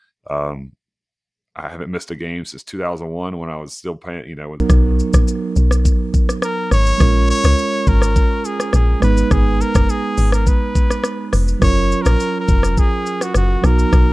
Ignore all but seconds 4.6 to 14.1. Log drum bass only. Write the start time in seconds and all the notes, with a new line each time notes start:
4.70 B1
5.14 A#1
5.56 B1
6.72 G#1
7.00 A#1
7.44 C#2
7.87 G#1
8.74 A#1
9.02 G#1
9.31 G#1
9.75 F#1
10.18 G#1
11.33 F1
11.62 F#1
12.06 A#1
12.49 F1
13.35 F#1
13.64 B1
13.93 B1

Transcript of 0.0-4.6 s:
Um, I haven't missed a game since 2001 when I was still paying, you know, when